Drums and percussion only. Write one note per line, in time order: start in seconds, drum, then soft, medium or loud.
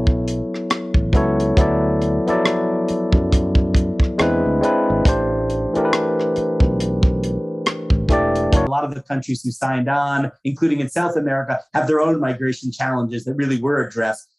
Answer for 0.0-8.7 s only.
0.07 kick medium
0.28 closed hi-hat medium
0.54 cross-stick soft
0.70 cross-stick loud
0.70 closed hi-hat medium
0.94 kick medium
1.13 kick medium
1.13 cross-stick soft
1.13 closed hi-hat medium
1.40 closed hi-hat medium
1.57 kick loud
1.57 closed hi-hat medium
2.02 closed hi-hat medium
2.28 closed hi-hat soft
2.45 cross-stick loud
2.45 closed hi-hat medium
2.88 closed hi-hat medium
3.12 kick medium
3.32 kick medium
3.32 closed hi-hat medium
3.55 kick medium
3.75 kick medium
3.75 closed hi-hat medium
4.00 kick medium
4.00 cross-stick soft
4.19 cross-stick loud
4.19 closed hi-hat medium
4.63 closed hi-hat medium
5.05 kick loud
5.05 closed hi-hat medium
5.50 closed hi-hat soft
5.75 closed hi-hat soft
5.93 cross-stick loud
5.93 closed hi-hat medium
6.20 cross-stick soft
6.36 closed hi-hat medium
6.60 kick medium
6.80 closed hi-hat medium
7.03 kick medium
7.24 closed hi-hat medium
7.66 cross-stick loud
7.66 closed hi-hat medium
7.90 kick medium
8.09 kick medium
8.09 cross-stick soft
8.09 closed hi-hat medium
8.36 closed hi-hat soft
8.53 kick loud
8.53 closed hi-hat medium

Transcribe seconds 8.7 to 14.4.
lot of the countries who signed on, including in South America, have their own migration challenges that really were addressed,